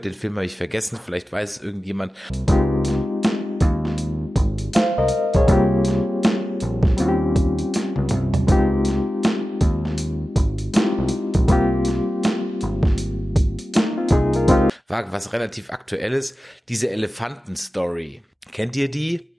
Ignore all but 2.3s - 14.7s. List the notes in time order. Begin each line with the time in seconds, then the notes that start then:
Already playing: C2 G3 A#3 C4 F4 G4
2.33 closed hi-hat
2.48 C#2 G#3 C4 D#4 F4, kick, closed hi-hat
2.52 G4
2.85 snare, closed hi-hat
3.23 snare, closed hi-hat
3.60 D#2, kick, closed hi-hat
3.85 snare
3.98 closed hi-hat
4.36 G#1, kick, closed hi-hat
4.58 closed hi-hat
4.73 C5 F5, muted picked electric bass stroke, snare, closed hi-hat
4.98 C2 A#4 D#5
5.08 closed hi-hat
5.34 A#1 G#4 C#5, kick, closed hi-hat
5.47 C2 G3 A#3 C4 F4, kick, closed hi-hat
5.52 G4
5.85 snare, closed hi-hat
6.23 snare, closed hi-hat
6.60 A#1, closed hi-hat
6.83 kick, snare
6.97 D#2 G3 C4 C#4 F4, closed hi-hat
7.02 F#4
7.08 G4
7.36 kick, closed hi-hat
7.59 closed hi-hat
7.74 snare, closed hi-hat
7.96 C#2, high tom
8.09 closed hi-hat, mid tom
8.13 C2
8.34 closed hi-hat, floor tom
8.47 C#2 G#3 C4 D#4 F4, kick, closed hi-hat
8.52 G4
8.85 snare, closed hi-hat
9.23 snare, closed hi-hat
9.61 D#2, kick, closed hi-hat
9.85 snare
9.98 closed hi-hat
10.36 G#1, kick, closed hi-hat
10.58 closed hi-hat
10.73 G#3 C4 D#4 E4 G4, muted picked electric bass stroke, snare, closed hi-hat
10.82 F4
10.99 C2
11.09 closed hi-hat
11.34 A#1, kick, closed hi-hat
11.48 C2 G3 A#3 C4 F4, kick, closed hi-hat
11.53 G4
11.85 snare, closed hi-hat
12.23 snare, closed hi-hat
12.61 G#1, closed hi-hat
12.83 kick, snare
12.98 closed hi-hat
13.36 kick, closed hi-hat
13.59 closed hi-hat
13.74 A#3 D#4, snare, closed hi-hat
13.98 C4 F4
14.09 C2 G#4, kick, closed hi-hat
14.13 D#4
14.33 F4 A#4, closed hi-hat
14.48 C#2 G#3 C4 D#4 F4, kick, closed hi-hat
14.52 G4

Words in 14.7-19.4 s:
war was relativ aktuelles. Diese Elefanten-Story. Kennt ihr die?